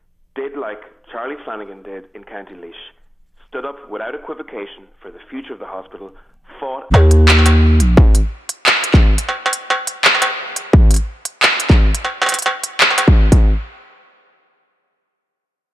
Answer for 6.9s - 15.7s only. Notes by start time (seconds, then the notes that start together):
6.94 D#2, struck metal
7.11 closed hi-hat
7.28 clap
7.39 struck metal
7.46 closed hi-hat, struck metal
7.80 A#1, closed hi-hat
7.97 kick
8.15 closed hi-hat
8.49 closed hi-hat
8.66 clap
8.84 closed hi-hat
8.94 kick, clap
9.18 closed hi-hat
9.29 struck metal
9.46 struck metal
9.53 closed hi-hat
9.70 struck metal
9.87 closed hi-hat
10.05 clap
10.15 struck metal
10.22 closed hi-hat, struck metal
10.56 closed hi-hat
10.73 kick
10.91 closed hi-hat
10.94 closed hi-hat
10.96 closed hi-hat
11.25 closed hi-hat
11.43 clap
11.60 closed hi-hat
11.70 kick, clap
11.95 closed hi-hat
12.05 struck metal
12.22 struck metal
12.26 closed hi-hat, struck metal
12.29 struck metal
12.32 closed hi-hat, struck metal
12.35 struck metal
12.39 closed hi-hat
12.42 closed hi-hat, struck metal
12.64 closed hi-hat
12.80 clap
12.91 struck metal
12.98 closed hi-hat, struck metal
13.08 kick
13.32 kick, closed hi-hat